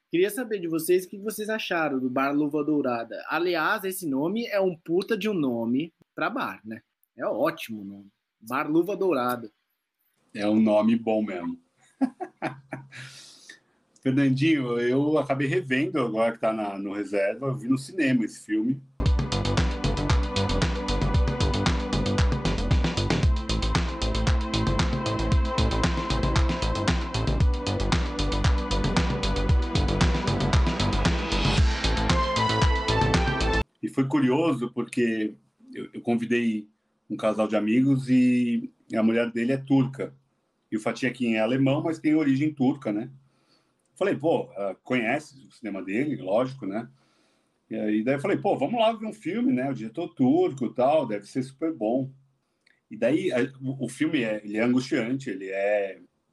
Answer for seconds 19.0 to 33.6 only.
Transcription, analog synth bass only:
X:1
M:4/4
L:1/16
Q:1/4=115
K:Am
V:1 name="Analog synth bass" clef=bass
z2 G,,, G,,, z2 G,,, G,,, z2 G,,, F,,, z2 G,,, G,,, | z2 G,,, G,,, z2 G,,, G,,, z2 G,,, F,,, z2 G,,, G,,, | z2 A,,, A,,, z2 A,,, A,,, z2 A,,, G,,, z2 A,,, A,,, | z2 A,,, A,,, z2 A,,, A,,, z2 A,,, G,,, z2 A,,, A,,, |
z2 G,,, G,,, z2 G,,, G,,, z2 G,,, F,,, z2 G,,, G,,, | z2 G,,, G,,, z2 G,,, G,,, z2 G,,, G,,, z2 G,,, G,,, | z2 A,,, A,,, z2 A,,, A,,, z2 A,,, A,,, z2 A,,, A,,, |]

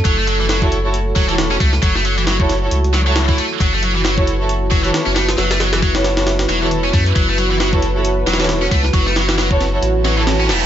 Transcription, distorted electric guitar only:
X:1
M:4/4
L:1/16
Q:"Swing 16ths" 1/4=135
K:F#m
V:1 name="Distorted electric guitar" clef=bass
F, A, F, E, F, z4 z F, E, z C A, z | F, A, F, E, F, z4 z F, F, z E, A, z | F, A, F, E, F, z4 z F, E, z C A, z | F, A, F, E, F, z4 z F, E, z C A, z |
F, A, F, E, F, z4 z F, E, z C A, z | F, A, F, E, F, z4 z F, E, z C A, z |]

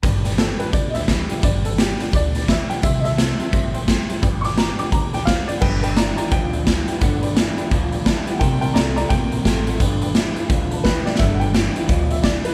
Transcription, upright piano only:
X:1
M:4/4
L:1/8
Q:"Swing" 1/4=172
K:G
V:1 name="Upright piano"
z2 A B d [_e=e]3 | d A G z d2 e g | e [_e=e]4 z3 | z [^c'd'] _b d' b g =f d |
[Bfg] [Bg] [d_b] [db] g4- | g2 z6 | [_Bfg] [Bg] [d_b] [db] g4- | g2 z4 B d |
e [fg]4 e d B |]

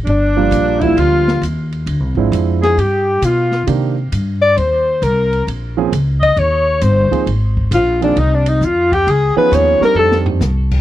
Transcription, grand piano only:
X:1
M:4/4
L:1/8
Q:"Swing" 1/4=133
K:Gphr
V:1 name="Grand piano"
z [F,G,B,DF]2 [F,G,B,DF]3 z2 | z [F,A,CD_F]3 z4 | [E,B,CDG] z6 z | z [F,B,C_DA] z4 z [F,B,CEA] |
z3 [F,B,CEA] z4 | z [F,_C_DEA]2 [G,=C=DEG]3 z2 |]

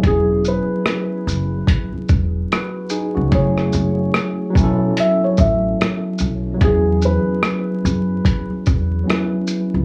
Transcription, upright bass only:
X:1
M:4/4
L:1/16
Q:"Swing 16ths" 1/4=73
K:E
V:1 name="Upright bass" clef=bass
E,,,3 z3 F,,,2 z2 E,,,2 z3 C,, | F,,,2 F,,,2 z2 B,,,2 z2 A,,,2 z2 B,,,2 | E,,3 z3 F,,2 z2 E,,2 z3 C,, |]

